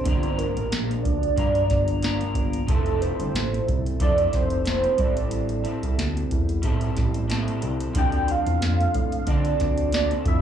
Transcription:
Already playing: soft synth lead C5
0.03 analog synth bass G1, clean electric guitar G2 D3 F3 A#3, synth keys F3 A#3 D4, kick, closed hi-hat
0.07 clean electric guitar D4 A#4, synth keys G4
0.23 closed hi-hat
0.38 soft synth lead A#4, closed hi-hat
0.57 analog synth bass A1, closed hi-hat
0.72 analog synth bass A#1, snare, closed hi-hat
0.91 closed hi-hat
1.03 analog synth bass D2, soft synth lead D5, kick, closed hi-hat
1.23 closed hi-hat
1.36 analog synth bass G2, clean electric guitar F3 A#3 D4 A#4, kick, closed hi-hat
1.55 closed hi-hat
1.70 analog synth bass G1, kick, snare, closed hi-hat
1.88 closed hi-hat
2.02 clean electric guitar F3 A#3 D4 A#4, snare, closed hi-hat
2.21 closed hi-hat
2.35 analog synth bass G1, kick, closed hi-hat
2.53 closed hi-hat
2.66 analog synth bass F1, synth keys F3 C4 E4, clean electric guitar F3 A3, soft synth lead A4, kick, closed hi-hat
2.70 clean electric guitar C4 E4 A4, synth keys A4
2.86 closed hi-hat
3.02 soft synth lead C5, closed hi-hat
3.19 analog synth bass G1, closed hi-hat
3.34 analog synth bass A1, snare, closed hi-hat
3.54 closed hi-hat
3.68 analog synth bass C2, kick, closed hi-hat
3.86 closed hi-hat
4.00 analog synth bass F2, clean electric guitar A3 C4 E4 A4, soft synth lead D5, kick, closed hi-hat
4.18 closed hi-hat
4.33 analog synth bass F1, soft synth lead C5, kick, snare, closed hi-hat
4.50 closed hi-hat
4.65 clean electric guitar A3 C4 E4 A4, soft synth lead C5, snare, closed hi-hat
4.84 closed hi-hat
4.97 analog synth bass A1, clean electric guitar A2 E3 G3 C4 E4 A4, synth keys G3 C4 E4, kick, closed hi-hat
5.01 synth keys A4, soft synth lead D5
5.17 closed hi-hat
5.31 closed hi-hat
5.49 closed hi-hat
5.64 clean electric guitar G3 C4 E4 A4, closed hi-hat
5.83 analog synth bass C2, closed hi-hat
5.98 analog synth bass D2, snare, closed hi-hat
6.17 closed hi-hat
6.31 analog synth bass E2, kick, closed hi-hat
6.49 closed hi-hat
6.62 analog synth bass A2, clean electric guitar G3 C4 E4 A4, kick, closed hi-hat
6.81 closed hi-hat
6.97 analog synth bass A1, kick, snare, closed hi-hat
7.14 closed hi-hat
7.28 clean electric guitar G3 C4 E4 A4, snare, closed hi-hat
7.48 closed hi-hat
7.62 analog synth bass C2, closed hi-hat
7.80 closed hi-hat
7.93 analog synth bass D2, clean electric guitar D3 F3 C4 D4, synth keys F3 C4 D4, kick, closed hi-hat
7.98 clean electric guitar A4, synth keys A4, soft synth lead G5
8.12 closed hi-hat
8.28 soft synth lead F5, closed hi-hat
8.47 analog synth bass E2, closed hi-hat
8.61 analog synth bass F2, snare, closed hi-hat
8.80 closed hi-hat
8.94 analog synth bass A2, kick, closed hi-hat
9.12 closed hi-hat
9.27 analog synth bass D3, clean electric guitar F3 C4 D4 A4, soft synth lead D5, kick, closed hi-hat
9.45 closed hi-hat
9.60 analog synth bass D2, kick, snare, closed hi-hat
9.78 closed hi-hat
9.93 clean electric guitar F3 C4 D4 A4, soft synth lead D5, snare, closed hi-hat
10.11 closed hi-hat
10.25 analog synth bass F2, soft synth lead E5, kick, closed hi-hat

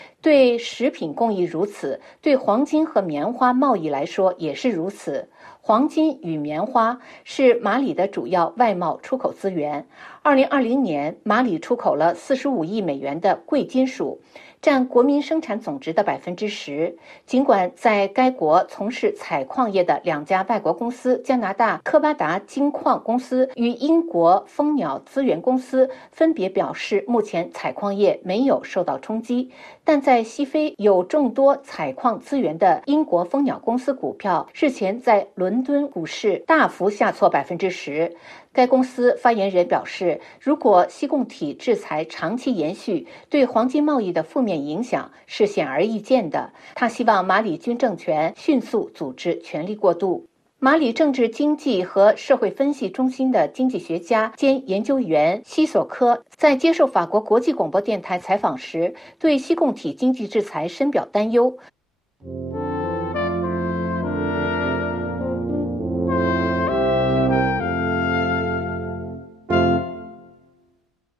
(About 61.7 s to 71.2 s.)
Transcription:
62.23 bass trombone F2, euphonium C3, french horn C4
62.53 euphonium D3, flugelhorn C4, trumpet A4
62.84 euphonium E3
63.13 euphonium F3, french horn A3, flugelhorn F4, trumpet D5
63.44 flugelhorn E4, trumpet C5
64.03 euphonium D3, flugelhorn D4, trumpet A#4
64.33 euphonium D3
64.63 euphonium C3
64.92 euphonium A#2, french horn A#3
65.20 french horn C4
65.49 french horn D4
65.79 bass trombone F2, euphonium A2, french horn C4
66.09 flugelhorn E4, trumpet C5
66.68 bass trombone C2, euphonium C3, flugelhorn G4, trumpet E5
67.29 flugelhorn A#4, trumpet G5
67.60 bass trombone F2, euphonium C3, french horn A3, flugelhorn A4, trumpet F5
69.49 bass trombone F2, euphonium C3, french horn A3, flugelhorn F4, trumpet F5

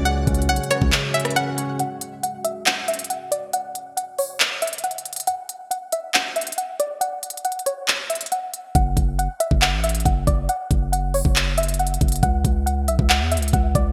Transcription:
Already playing: 808-style bass C#2, tine electric piano C#3 C#4 C#5, ambient pad C#3 G#3 F#4
0.05 tine electric piano C#3, synth pluck F#5, closed hi-hat
0.27 808-style bass C#2, tine electric piano C#4, kick, closed hi-hat
0.34 closed hi-hat
0.42 closed hi-hat
0.49 808-style bass B1, tine electric piano C#5, synth pluck F#5, closed hi-hat
0.56 closed hi-hat
0.64 closed hi-hat
0.71 synth pluck C#5, tine electric piano C#5, cross-stick, closed hi-hat
0.82 808-style bass C#2, kick
0.92 tine electric piano C#3, clap, closed hi-hat
1.14 tine electric piano C#4, synth pluck E5, closed hi-hat
1.20 closed hi-hat
1.25 cross-stick, closed hi-hat
1.30 closed hi-hat
1.36 tine electric piano C#4, synth pluck F#5, closed hi-hat
1.58 tine electric piano C#5, closed hi-hat
1.79 synth pluck F#5, closed hi-hat
2.01 closed hi-hat
2.23 synth pluck F#5, closed hi-hat
2.44 synth pluck E5, closed hi-hat
2.66 synth pluck F#5, clap, closed hi-hat
2.88 synth pluck E5, closed hi-hat
2.94 closed hi-hat
2.99 closed hi-hat
3.04 closed hi-hat
3.10 synth pluck F#5, closed hi-hat
3.31 synth pluck D5, closed hi-hat
3.53 synth pluck F#5, closed hi-hat
3.75 closed hi-hat
3.97 synth pluck F#5, closed hi-hat
4.18 synth pluck C#5, open hi-hat
4.40 clap, closed hi-hat
4.62 synth pluck E5, closed hi-hat
4.67 closed hi-hat
4.73 closed hi-hat
4.78 closed hi-hat
4.84 synth pluck F#5, closed hi-hat
4.91 closed hi-hat
4.98 closed hi-hat
5.05 closed hi-hat
5.13 closed hi-hat
5.16 closed hi-hat
5.20 closed hi-hat
5.27 synth pluck F#5, closed hi-hat
5.49 closed hi-hat
5.71 synth pluck F#5, closed hi-hat
5.92 synth pluck E5, closed hi-hat
6.14 synth pluck F#5, clap, closed hi-hat
6.36 synth pluck E5, closed hi-hat
6.41 closed hi-hat
6.47 closed hi-hat
6.52 closed hi-hat
6.58 synth pluck F#5, closed hi-hat
6.80 synth pluck D5, closed hi-hat
7.01 synth pluck F#5, closed hi-hat
7.23 closed hi-hat
7.30 closed hi-hat
7.37 closed hi-hat
7.45 synth pluck F#5, closed hi-hat
7.52 closed hi-hat
7.59 closed hi-hat
7.66 synth pluck C#5, closed hi-hat
7.88 clap, closed hi-hat
8.10 synth pluck E5, closed hi-hat
8.15 closed hi-hat
8.21 closed hi-hat
8.26 closed hi-hat
8.32 synth pluck F#5, closed hi-hat
8.54 closed hi-hat
8.75 808-style bass F#1, synth pluck F#5, kick, closed hi-hat
8.97 808-style bass F#1, kick, closed hi-hat
9.19 synth pluck F#5, closed hi-hat
9.40 synth pluck E5, closed hi-hat
9.51 808-style bass F#1, kick
9.62 synth pluck F#5, clap, closed hi-hat
9.73 808-style bass A1
9.84 synth pluck E5, closed hi-hat
9.89 closed hi-hat
9.95 closed hi-hat
10.00 closed hi-hat
10.05 808-style bass F#1, synth pluck F#5, kick, closed hi-hat
10.27 808-style bass F#1, synth pluck D5, kick, closed hi-hat
10.49 synth pluck F#5, closed hi-hat
10.71 808-style bass F#1, kick, closed hi-hat
10.92 synth pluck F#5, closed hi-hat
11.14 synth pluck C#5, open hi-hat
11.25 808-style bass F#1, kick
11.36 clap, closed hi-hat
11.58 synth pluck E5, closed hi-hat
11.63 closed hi-hat
11.69 closed hi-hat
11.74 closed hi-hat
11.79 synth pluck F#5, closed hi-hat
11.87 closed hi-hat
11.94 closed hi-hat
12.01 808-style bass F#1, kick, closed hi-hat
12.08 closed hi-hat
12.12 closed hi-hat
12.16 closed hi-hat
12.23 808-style bass C#2, synth pluck F#5, kick, closed hi-hat
12.45 808-style bass C#2, kick, closed hi-hat
12.66 synth pluck F#5, closed hi-hat
12.88 808-style bass B1, synth pluck E5, closed hi-hat
12.99 808-style bass C#2, kick
13.10 synth pluck F#5, clap, closed hi-hat
13.21 808-style bass E2
13.32 synth pluck E5, closed hi-hat
13.37 808-style bass C#2, closed hi-hat
13.42 closed hi-hat
13.48 closed hi-hat
13.53 808-style bass C#2, synth pluck F#5, kick, closed hi-hat
13.75 808-style bass C#2, synth pluck D5, kick, closed hi-hat

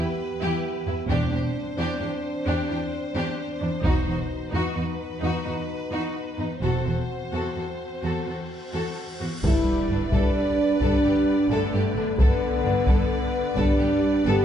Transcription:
Already playing: french horn section B3 G4, violin section B4
0.41 cello section E2, viola section E4, violin section G4
0.86 cello section E2, violin section E4, viola section E4
1.09 double bass section E1, cello section E2, timpani E2, french horn section C4 D4, viola section D4, violin section G4 C5
1.32 cello section E2, viola section D4, violin section G4
1.77 cello section E2, viola section D4, violin section G4
2.00 cello section E2, viola section D4, violin section G4
2.45 cello section E2, viola section D4, violin section G4
2.69 cello section E2, viola section D4, violin section G4
3.15 cello section E2, viola section D4, violin section G4
3.60 cello section E2, viola section D4, violin section D4
3.83 double bass section E1, cello section E2, french horn section B2 D#4, viola section D#4, violin section F#4, taiko
4.06 cello section E2, viola section D#4, violin section F#4
4.51 cello section E2, viola section D#4, violin section F#4 B4
4.74 cello section E2, viola section D#4, violin section F#4
5.21 cello section E2, viola section D#4, violin section F#4
5.44 cello section E2, viola section D#4, violin section F#4
5.91 cello section E2, viola section D#4, violin section F#4
6.37 cello section E2, viola section D#4, violin section D#4
6.60 double bass section E1, cello section E2, french horn section C4 F#4, viola section F#4, violin section A4 C5, cymbal swell
6.85 cello section E2, viola section F#4, violin section A4
7.32 cello section E2, viola section F#4, violin section A4
7.56 cello section E2, viola section F#4, violin section A4
8.02 cello section E2, viola section F#4, violin section A4
8.26 cello section E2, viola section F#4, violin section A4
8.73 cello section E2, viola section F#4, violin section A4
9.19 cello section E2, viola section F#4, violin section F#4
9.43 double bass section G1, cello section G2, viola section G3, woodwind section B3 D4 A4 B4, french horn section E4, violin section A4 B4 D5, taiko, impact
9.89 double bass section G1, cello section G2, violin section D4
10.11 double bass section G1, cello section G2, viola section G3, french horn section D4, violin section A4, taiko
10.81 double bass section G1, cello section G2, viola section G3, french horn section D4, violin section A4, taiko
11.04 double bass section G1, cello section G2, violin section G4
11.49 double bass section G1, cello section G2, viola section D3, french horn section A3, violin section A4
11.73 double bass section G1, cello section G2, violin section G4
11.95 double bass section G1, cello section G2, violin section D4
12.18 double bass section G1, cello section G2, viola section D3, woodwind section B3 D4 A4 B4, french horn section B3, violin section A4 B4 D5, taiko
12.64 double bass section G1, cello section G2, violin section D4
12.87 double bass section G1, cello section G2, violin section A4, taiko
13.55 double bass section G1, cello section G2, viola section G3, french horn section D4, violin section A4, taiko
13.78 double bass section G1, cello section G2, violin section G4
14.25 double bass section G1, cello section G2, viola section B3, french horn section G4, violin section A4

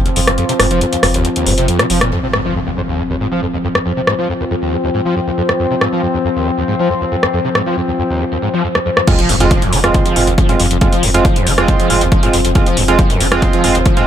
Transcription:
Already playing: synth drone F3 C4
0.06 acid bass D#2, closed hi-hat
0.16 sub bass F1, acid bass F2, open hi-hat
0.27 sub bass F1, acid bass F2, cross-stick, closed hi-hat
0.38 acid bass F2, closed hi-hat
0.49 acid bass C3, closed hi-hat
0.60 sub bass F1, acid bass G#2, cross-stick, open hi-hat
0.71 sub bass F1, acid bass F3, closed hi-hat
0.81 acid bass F2, closed hi-hat
0.93 acid bass D#2, closed hi-hat
1.03 sub bass F1, acid bass F2, cross-stick, open hi-hat
1.14 sub bass F1, acid bass D#2, closed hi-hat
1.25 acid bass F2, closed hi-hat
1.36 acid bass D#2, closed hi-hat
1.46 sub bass F1, acid bass G#2, open hi-hat
1.58 sub bass F1, acid bass C3, closed hi-hat
1.68 acid bass F2, closed hi-hat
1.79 acid bass C3, cross-stick, closed hi-hat
1.90 sub bass F1, acid bass F3, open hi-hat
2.01 sub bass F1, acid bass A#2, cross-stick, closed hi-hat
2.12 acid bass F2, synth drone F3 C4, impact
2.23 acid bass C3
2.33 acid bass G#2, cross-stick
2.45 acid bass F3
2.56 acid bass F2
2.67 acid bass D#2
2.77 acid bass F2
2.88 acid bass D#2
2.99 acid bass F2
3.10 acid bass D#2
3.20 acid bass G#2
3.32 acid bass F3
3.42 acid bass F2
3.54 acid bass D#2
3.64 acid bass F2
3.75 acid bass F2, cross-stick
3.86 acid bass F2
3.97 acid bass C3
4.07 acid bass G#2, cross-stick
4.19 acid bass F3
4.29 acid bass F2
4.40 acid bass D#2
4.51 acid bass F2
4.62 acid bass D#2
4.72 acid bass F2
4.84 acid bass D#2
4.94 acid bass G#2
5.05 acid bass F3
5.16 acid bass F2
5.27 acid bass D#2
5.38 acid bass F2
5.49 acid bass F2, cross-stick
5.60 acid bass F2
5.71 acid bass C3
5.81 acid bass G#2, cross-stick
5.92 acid bass F3
6.03 acid bass F2
6.14 acid bass D#2
6.25 acid bass F2
6.36 acid bass D#2
6.46 acid bass F2
6.58 acid bass D#2
6.68 acid bass G#2
6.79 acid bass F3
6.90 acid bass F2
7.01 acid bass D#2
7.12 acid bass F2
7.23 acid bass F2, cross-stick
7.33 acid bass F2
7.45 acid bass C3
7.55 acid bass G#2, cross-stick
7.66 acid bass F3
7.77 acid bass F2
7.88 acid bass D#2
7.99 acid bass F2
8.10 acid bass D#2
8.21 acid bass F2
8.32 acid bass D#2
8.42 acid bass G#2
8.54 acid bass F3
8.64 acid bass F2
8.75 acid bass D#2, cross-stick
8.86 acid bass F2
8.97 acid bass F2, cross-stick
9.07 acid bass F2, synth drone F3 C4, analog polysynth G#3 C4 F4, kick, closed hi-hat, crash, impact
9.19 acid bass F3, closed hi-hat
9.29 sub bass F1, acid bass F2, open hi-hat
9.40 sub bass F1, acid bass F2, analog polysynth G#3 C4 F4, closed hi-hat
9.51 acid bass F3, kick, closed hi-hat
9.62 acid bass F2, closed hi-hat
9.73 sub bass F1, acid bass D#3, open hi-hat
9.84 sub bass F1, acid bass F2, analog polysynth G#3 C4 F4, cross-stick, closed hi-hat
9.94 acid bass D#2, kick, closed hi-hat
10.06 acid bass F3, closed hi-hat
10.16 sub bass F1, acid bass F2, analog polysynth G#3 C4 F4, open hi-hat
10.27 sub bass F1, acid bass D#2, closed hi-hat
10.38 acid bass F3, kick, closed hi-hat
10.49 acid bass F2, analog polysynth G#3 C4 F4, closed hi-hat
10.60 sub bass F1, acid bass F2, open hi-hat
10.71 sub bass F1, acid bass F2, closed hi-hat
10.81 acid bass F2, analog polysynth G#3 C4 F4, kick, closed hi-hat
10.93 acid bass F3, closed hi-hat
11.03 sub bass F1, acid bass F2, open hi-hat
11.14 sub bass F1, acid bass F2, analog polysynth G#3 C4 F4, closed hi-hat
11.25 acid bass F3, kick, closed hi-hat
11.36 acid bass F2, closed hi-hat
11.47 sub bass F1, acid bass D#3, open hi-hat
11.58 sub bass F1, acid bass F2, analog polysynth G#3 C4 F4, cross-stick, closed hi-hat
11.68 acid bass D#2, kick, closed hi-hat
11.80 acid bass F3, closed hi-hat
11.90 sub bass F1, acid bass F2, analog polysynth G#3 C4 F4, open hi-hat
12.01 sub bass F1, acid bass D#2, closed hi-hat
12.12 acid bass F3, kick, closed hi-hat
12.23 acid bass F2, analog polysynth G#3 C4 F4, closed hi-hat
12.33 sub bass F1, acid bass F2, open hi-hat
12.45 sub bass F1, acid bass F2, closed hi-hat
12.55 acid bass F2, analog polysynth G#3 C4 F4, kick, closed hi-hat
12.66 acid bass F3, closed hi-hat
12.77 sub bass F1, acid bass F2, open hi-hat
12.88 sub bass F1, acid bass F2, analog polysynth G#3 C4 F4, closed hi-hat
12.99 acid bass F3, kick, closed hi-hat
13.10 acid bass F2, closed hi-hat
13.20 sub bass F1, acid bass D#3, open hi-hat
13.32 sub bass F1, acid bass F2, analog polysynth G#3 C4 F4, cross-stick, closed hi-hat
13.42 acid bass D#2, kick, closed hi-hat
13.53 acid bass F3, closed hi-hat
13.64 sub bass F1, acid bass F2, analog polysynth G#3 C4 F4, open hi-hat
13.75 sub bass F1, acid bass D#2, closed hi-hat
13.86 acid bass F3, kick, closed hi-hat
13.97 acid bass F2, analog polysynth G#3 C4 F4, closed hi-hat

